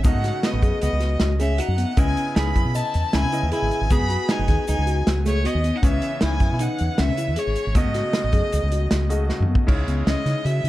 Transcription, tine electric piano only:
0, 0, Header, 1, 2, 480
1, 0, Start_track
1, 0, Key_signature, 4, "minor"
1, 0, Tempo, 385604
1, 59, Time_signature, 5, 2, 24, 8
1, 13306, End_track
2, 0, Start_track
2, 0, Title_t, "Tine electric piano"
2, 0, Program_c, 0, 4
2, 52, Note_on_c, 0, 59, 78
2, 223, Note_off_c, 0, 59, 0
2, 300, Note_on_c, 0, 66, 74
2, 636, Note_off_c, 0, 66, 0
2, 776, Note_on_c, 0, 68, 73
2, 1114, Note_off_c, 0, 68, 0
2, 1247, Note_on_c, 0, 66, 68
2, 1420, Note_off_c, 0, 66, 0
2, 1491, Note_on_c, 0, 66, 79
2, 1663, Note_off_c, 0, 66, 0
2, 1735, Note_on_c, 0, 68, 67
2, 1905, Note_off_c, 0, 68, 0
2, 1979, Note_on_c, 0, 66, 75
2, 2148, Note_off_c, 0, 66, 0
2, 2218, Note_on_c, 0, 59, 74
2, 2387, Note_off_c, 0, 59, 0
2, 2458, Note_on_c, 0, 61, 82
2, 2796, Note_off_c, 0, 61, 0
2, 2940, Note_on_c, 0, 63, 68
2, 3109, Note_off_c, 0, 63, 0
2, 3180, Note_on_c, 0, 64, 73
2, 3349, Note_off_c, 0, 64, 0
2, 3421, Note_on_c, 0, 75, 76
2, 3758, Note_off_c, 0, 75, 0
2, 3900, Note_on_c, 0, 61, 77
2, 4069, Note_off_c, 0, 61, 0
2, 4138, Note_on_c, 0, 64, 71
2, 4308, Note_off_c, 0, 64, 0
2, 4379, Note_on_c, 0, 68, 77
2, 4716, Note_off_c, 0, 68, 0
2, 4862, Note_on_c, 0, 59, 84
2, 5030, Note_off_c, 0, 59, 0
2, 5104, Note_on_c, 0, 66, 75
2, 5440, Note_off_c, 0, 66, 0
2, 5579, Note_on_c, 0, 68, 75
2, 5916, Note_off_c, 0, 68, 0
2, 6059, Note_on_c, 0, 66, 78
2, 6228, Note_off_c, 0, 66, 0
2, 6300, Note_on_c, 0, 66, 81
2, 6469, Note_off_c, 0, 66, 0
2, 6541, Note_on_c, 0, 68, 75
2, 6709, Note_off_c, 0, 68, 0
2, 6774, Note_on_c, 0, 66, 77
2, 6945, Note_off_c, 0, 66, 0
2, 7024, Note_on_c, 0, 59, 71
2, 7191, Note_off_c, 0, 59, 0
2, 7247, Note_on_c, 0, 61, 86
2, 7589, Note_off_c, 0, 61, 0
2, 7730, Note_on_c, 0, 63, 75
2, 7902, Note_off_c, 0, 63, 0
2, 7975, Note_on_c, 0, 64, 73
2, 8145, Note_off_c, 0, 64, 0
2, 8216, Note_on_c, 0, 63, 73
2, 8554, Note_off_c, 0, 63, 0
2, 8691, Note_on_c, 0, 61, 81
2, 8862, Note_off_c, 0, 61, 0
2, 8937, Note_on_c, 0, 64, 78
2, 9106, Note_off_c, 0, 64, 0
2, 9177, Note_on_c, 0, 68, 80
2, 9514, Note_off_c, 0, 68, 0
2, 9656, Note_on_c, 0, 59, 78
2, 9825, Note_off_c, 0, 59, 0
2, 9894, Note_on_c, 0, 66, 77
2, 10232, Note_off_c, 0, 66, 0
2, 10375, Note_on_c, 0, 68, 76
2, 10713, Note_off_c, 0, 68, 0
2, 10858, Note_on_c, 0, 66, 69
2, 11026, Note_off_c, 0, 66, 0
2, 11089, Note_on_c, 0, 66, 73
2, 11260, Note_off_c, 0, 66, 0
2, 11332, Note_on_c, 0, 68, 67
2, 11502, Note_off_c, 0, 68, 0
2, 11570, Note_on_c, 0, 66, 75
2, 11741, Note_off_c, 0, 66, 0
2, 11812, Note_on_c, 0, 59, 69
2, 11982, Note_off_c, 0, 59, 0
2, 12049, Note_on_c, 0, 63, 81
2, 12220, Note_off_c, 0, 63, 0
2, 12291, Note_on_c, 0, 59, 70
2, 12461, Note_off_c, 0, 59, 0
2, 12537, Note_on_c, 0, 61, 74
2, 12706, Note_off_c, 0, 61, 0
2, 12778, Note_on_c, 0, 63, 76
2, 12946, Note_off_c, 0, 63, 0
2, 13016, Note_on_c, 0, 66, 71
2, 13185, Note_off_c, 0, 66, 0
2, 13260, Note_on_c, 0, 64, 65
2, 13306, Note_off_c, 0, 64, 0
2, 13306, End_track
0, 0, End_of_file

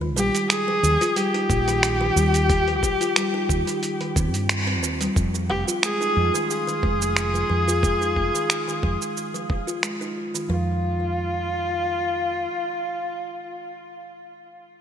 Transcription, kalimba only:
0, 0, Header, 1, 2, 480
1, 0, Start_track
1, 0, Key_signature, -4, "minor"
1, 0, Tempo, 666667
1, 1798, Time_signature, 4, 2, 24, 8
1, 10662, End_track
2, 0, Start_track
2, 0, Title_t, "Kalimba"
2, 0, Program_c, 0, 108
2, 10, Note_on_c, 0, 51, 73
2, 108, Note_off_c, 0, 51, 0
2, 119, Note_on_c, 0, 55, 78
2, 241, Note_off_c, 0, 55, 0
2, 490, Note_on_c, 0, 53, 78
2, 552, Note_off_c, 0, 53, 0
2, 600, Note_on_c, 0, 53, 76
2, 673, Note_off_c, 0, 53, 0
2, 727, Note_on_c, 0, 65, 76
2, 827, Note_off_c, 0, 65, 0
2, 837, Note_on_c, 0, 55, 77
2, 911, Note_off_c, 0, 55, 0
2, 968, Note_on_c, 0, 63, 75
2, 1073, Note_off_c, 0, 63, 0
2, 1208, Note_on_c, 0, 51, 77
2, 1313, Note_off_c, 0, 51, 0
2, 1445, Note_on_c, 0, 51, 78
2, 1546, Note_off_c, 0, 51, 0
2, 1559, Note_on_c, 0, 55, 71
2, 1681, Note_off_c, 0, 55, 0
2, 1927, Note_on_c, 0, 53, 70
2, 1990, Note_off_c, 0, 53, 0
2, 2037, Note_on_c, 0, 53, 72
2, 2111, Note_off_c, 0, 53, 0
2, 2165, Note_on_c, 0, 65, 74
2, 2266, Note_off_c, 0, 65, 0
2, 2276, Note_on_c, 0, 55, 79
2, 2351, Note_off_c, 0, 55, 0
2, 2405, Note_on_c, 0, 63, 76
2, 2512, Note_off_c, 0, 63, 0
2, 2644, Note_on_c, 0, 51, 75
2, 2751, Note_off_c, 0, 51, 0
2, 2885, Note_on_c, 0, 51, 74
2, 2986, Note_off_c, 0, 51, 0
2, 2995, Note_on_c, 0, 60, 74
2, 3119, Note_off_c, 0, 60, 0
2, 3363, Note_on_c, 0, 60, 77
2, 3465, Note_off_c, 0, 60, 0
2, 3475, Note_on_c, 0, 60, 71
2, 3592, Note_off_c, 0, 60, 0
2, 3606, Note_on_c, 0, 55, 80
2, 3707, Note_off_c, 0, 55, 0
2, 3847, Note_on_c, 0, 53, 71
2, 3910, Note_off_c, 0, 53, 0
2, 3957, Note_on_c, 0, 53, 78
2, 4031, Note_off_c, 0, 53, 0
2, 4088, Note_on_c, 0, 65, 66
2, 4188, Note_off_c, 0, 65, 0
2, 4197, Note_on_c, 0, 56, 78
2, 4271, Note_off_c, 0, 56, 0
2, 4325, Note_on_c, 0, 63, 76
2, 4431, Note_off_c, 0, 63, 0
2, 4565, Note_on_c, 0, 51, 72
2, 4672, Note_off_c, 0, 51, 0
2, 4805, Note_on_c, 0, 51, 74
2, 4906, Note_off_c, 0, 51, 0
2, 4918, Note_on_c, 0, 56, 79
2, 5040, Note_off_c, 0, 56, 0
2, 5286, Note_on_c, 0, 53, 68
2, 5350, Note_off_c, 0, 53, 0
2, 5397, Note_on_c, 0, 53, 70
2, 5471, Note_off_c, 0, 53, 0
2, 5528, Note_on_c, 0, 65, 69
2, 5627, Note_off_c, 0, 65, 0
2, 5637, Note_on_c, 0, 56, 75
2, 5711, Note_off_c, 0, 56, 0
2, 5767, Note_on_c, 0, 63, 65
2, 5872, Note_off_c, 0, 63, 0
2, 6007, Note_on_c, 0, 51, 68
2, 6113, Note_off_c, 0, 51, 0
2, 6247, Note_on_c, 0, 51, 72
2, 6347, Note_off_c, 0, 51, 0
2, 6359, Note_on_c, 0, 56, 66
2, 6481, Note_off_c, 0, 56, 0
2, 6727, Note_on_c, 0, 53, 71
2, 6790, Note_off_c, 0, 53, 0
2, 6836, Note_on_c, 0, 53, 67
2, 6911, Note_off_c, 0, 53, 0
2, 6964, Note_on_c, 0, 65, 68
2, 7066, Note_off_c, 0, 65, 0
2, 7077, Note_on_c, 0, 56, 72
2, 7151, Note_off_c, 0, 56, 0
2, 7208, Note_on_c, 0, 63, 69
2, 7313, Note_off_c, 0, 63, 0
2, 7446, Note_on_c, 0, 51, 67
2, 7552, Note_off_c, 0, 51, 0
2, 7558, Note_on_c, 0, 53, 77
2, 7781, Note_off_c, 0, 53, 0
2, 10662, End_track
0, 0, End_of_file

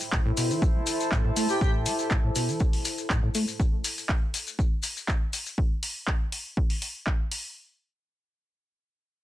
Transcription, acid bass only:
0, 0, Header, 1, 2, 480
1, 0, Start_track
1, 0, Key_signature, 0, "minor"
1, 0, Tempo, 495868
1, 1560, Time_signature, 4, 2, 24, 8
1, 8935, End_track
2, 0, Start_track
2, 0, Title_t, "Acid bass"
2, 0, Program_c, 0, 38
2, 121, Note_on_c, 0, 45, 82
2, 190, Note_off_c, 0, 45, 0
2, 246, Note_on_c, 0, 45, 103
2, 309, Note_off_c, 0, 45, 0
2, 361, Note_on_c, 0, 47, 76
2, 486, Note_on_c, 0, 52, 78
2, 501, Note_off_c, 0, 47, 0
2, 726, Note_on_c, 0, 57, 76
2, 741, Note_off_c, 0, 52, 0
2, 789, Note_off_c, 0, 57, 0
2, 1081, Note_on_c, 0, 45, 101
2, 1184, Note_off_c, 0, 45, 0
2, 1206, Note_on_c, 0, 45, 104
2, 1269, Note_off_c, 0, 45, 0
2, 1321, Note_on_c, 0, 57, 100
2, 1424, Note_off_c, 0, 57, 0
2, 1560, Note_on_c, 0, 45, 80
2, 1800, Note_on_c, 0, 57, 75
2, 1814, Note_off_c, 0, 45, 0
2, 1869, Note_off_c, 0, 57, 0
2, 2041, Note_on_c, 0, 45, 82
2, 2109, Note_off_c, 0, 45, 0
2, 2165, Note_on_c, 0, 45, 103
2, 2229, Note_off_c, 0, 45, 0
2, 2280, Note_on_c, 0, 47, 75
2, 2405, Note_on_c, 0, 52, 78
2, 2420, Note_off_c, 0, 47, 0
2, 2646, Note_on_c, 0, 57, 73
2, 2660, Note_off_c, 0, 52, 0
2, 2709, Note_off_c, 0, 57, 0
2, 3001, Note_on_c, 0, 45, 97
2, 3104, Note_off_c, 0, 45, 0
2, 3126, Note_on_c, 0, 45, 101
2, 3189, Note_off_c, 0, 45, 0
2, 3240, Note_on_c, 0, 57, 100
2, 3344, Note_off_c, 0, 57, 0
2, 8935, End_track
0, 0, End_of_file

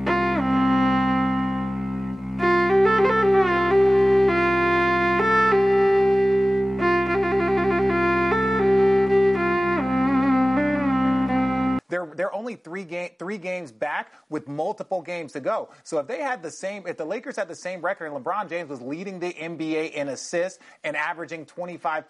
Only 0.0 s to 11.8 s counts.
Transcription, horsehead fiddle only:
0, 0, Header, 1, 2, 480
1, 0, Start_track
1, 0, Tempo, 500000
1, 11318, End_track
2, 0, Start_track
2, 0, Title_t, "Horsehead fiddle"
2, 0, Program_c, 0, 110
2, 61, Note_on_c, 0, 65, 78
2, 381, Note_on_c, 0, 60, 83
2, 395, Note_off_c, 0, 65, 0
2, 1581, Note_off_c, 0, 60, 0
2, 2309, Note_on_c, 0, 65, 86
2, 2584, Note_on_c, 0, 67, 73
2, 2598, Note_off_c, 0, 65, 0
2, 2738, Note_on_c, 0, 69, 82
2, 2752, Note_off_c, 0, 67, 0
2, 2865, Note_on_c, 0, 67, 83
2, 2879, Note_off_c, 0, 69, 0
2, 2920, Note_on_c, 0, 72, 59
2, 2934, Note_off_c, 0, 67, 0
2, 2972, Note_on_c, 0, 69, 77
2, 2986, Note_off_c, 0, 72, 0
2, 3098, Note_on_c, 0, 67, 73
2, 3113, Note_off_c, 0, 69, 0
2, 3211, Note_on_c, 0, 65, 90
2, 3225, Note_off_c, 0, 67, 0
2, 3558, Note_on_c, 0, 67, 80
2, 3572, Note_off_c, 0, 65, 0
2, 4118, Note_on_c, 0, 65, 91
2, 4132, Note_off_c, 0, 67, 0
2, 4987, Note_on_c, 0, 69, 96
2, 5001, Note_off_c, 0, 65, 0
2, 5299, Note_on_c, 0, 67, 88
2, 5314, Note_off_c, 0, 69, 0
2, 6312, Note_off_c, 0, 67, 0
2, 6527, Note_on_c, 0, 65, 80
2, 6786, Note_off_c, 0, 65, 0
2, 6797, Note_on_c, 0, 65, 71
2, 6861, Note_on_c, 0, 67, 66
2, 6875, Note_off_c, 0, 65, 0
2, 6942, Note_on_c, 0, 65, 70
2, 6956, Note_off_c, 0, 67, 0
2, 7028, Note_on_c, 0, 67, 63
2, 7042, Note_off_c, 0, 65, 0
2, 7098, Note_on_c, 0, 65, 67
2, 7112, Note_off_c, 0, 67, 0
2, 7178, Note_on_c, 0, 67, 67
2, 7193, Note_off_c, 0, 65, 0
2, 7270, Note_on_c, 0, 65, 63
2, 7285, Note_off_c, 0, 67, 0
2, 7335, Note_on_c, 0, 67, 66
2, 7350, Note_off_c, 0, 65, 0
2, 7401, Note_on_c, 0, 65, 63
2, 7415, Note_off_c, 0, 67, 0
2, 7477, Note_on_c, 0, 67, 65
2, 7491, Note_off_c, 0, 65, 0
2, 7580, Note_on_c, 0, 65, 77
2, 7594, Note_off_c, 0, 67, 0
2, 7982, Note_on_c, 0, 69, 67
2, 7996, Note_off_c, 0, 65, 0
2, 8250, Note_on_c, 0, 67, 76
2, 8264, Note_off_c, 0, 69, 0
2, 8716, Note_off_c, 0, 67, 0
2, 8726, Note_on_c, 0, 67, 73
2, 8962, Note_off_c, 0, 67, 0
2, 9000, Note_on_c, 0, 65, 70
2, 9410, Note_on_c, 0, 60, 81
2, 9424, Note_off_c, 0, 65, 0
2, 10143, Note_on_c, 0, 62, 69
2, 10158, Note_off_c, 0, 60, 0
2, 10324, Note_on_c, 0, 60, 74
2, 10338, Note_off_c, 0, 62, 0
2, 10814, Note_off_c, 0, 60, 0
2, 10826, Note_on_c, 0, 60, 65
2, 11318, Note_off_c, 0, 60, 0
2, 11318, End_track
0, 0, End_of_file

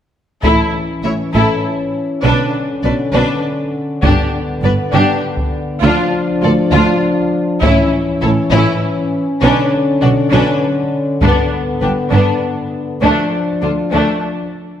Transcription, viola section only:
0, 0, Header, 1, 2, 480
1, 0, Start_track
1, 0, Tempo, 599401
1, 354, Time_signature, 6, 3, 24, 8
1, 11852, End_track
2, 0, Start_track
2, 0, Title_t, "Viola section"
2, 0, Program_c, 0, 48
2, 355, Note_on_c, 0, 64, 50
2, 577, Note_off_c, 0, 64, 0
2, 841, Note_on_c, 0, 64, 35
2, 905, Note_off_c, 0, 64, 0
2, 1075, Note_on_c, 0, 64, 42
2, 1297, Note_off_c, 0, 64, 0
2, 1792, Note_on_c, 0, 62, 51
2, 2015, Note_off_c, 0, 62, 0
2, 2283, Note_on_c, 0, 62, 32
2, 2347, Note_off_c, 0, 62, 0
2, 2515, Note_on_c, 0, 62, 43
2, 2736, Note_off_c, 0, 62, 0
2, 3231, Note_on_c, 0, 62, 51
2, 3454, Note_off_c, 0, 62, 0
2, 3713, Note_on_c, 0, 62, 39
2, 3777, Note_off_c, 0, 62, 0
2, 3945, Note_on_c, 0, 62, 49
2, 4170, Note_off_c, 0, 62, 0
2, 4660, Note_on_c, 0, 65, 65
2, 4888, Note_off_c, 0, 65, 0
2, 5139, Note_on_c, 0, 65, 45
2, 5203, Note_off_c, 0, 65, 0
2, 5382, Note_on_c, 0, 65, 55
2, 5608, Note_off_c, 0, 65, 0
2, 6097, Note_on_c, 0, 64, 57
2, 6326, Note_off_c, 0, 64, 0
2, 6580, Note_on_c, 0, 64, 47
2, 6644, Note_off_c, 0, 64, 0
2, 6829, Note_on_c, 0, 64, 54
2, 7052, Note_off_c, 0, 64, 0
2, 7547, Note_on_c, 0, 62, 57
2, 7771, Note_off_c, 0, 62, 0
2, 8027, Note_on_c, 0, 62, 43
2, 8091, Note_off_c, 0, 62, 0
2, 8267, Note_on_c, 0, 62, 55
2, 8491, Note_off_c, 0, 62, 0
2, 8984, Note_on_c, 0, 62, 52
2, 9209, Note_off_c, 0, 62, 0
2, 9470, Note_on_c, 0, 62, 39
2, 9534, Note_off_c, 0, 62, 0
2, 9706, Note_on_c, 0, 62, 43
2, 9930, Note_off_c, 0, 62, 0
2, 10427, Note_on_c, 0, 62, 45
2, 10651, Note_off_c, 0, 62, 0
2, 10907, Note_on_c, 0, 62, 29
2, 10971, Note_off_c, 0, 62, 0
2, 11155, Note_on_c, 0, 62, 40
2, 11376, Note_off_c, 0, 62, 0
2, 11852, End_track
0, 0, End_of_file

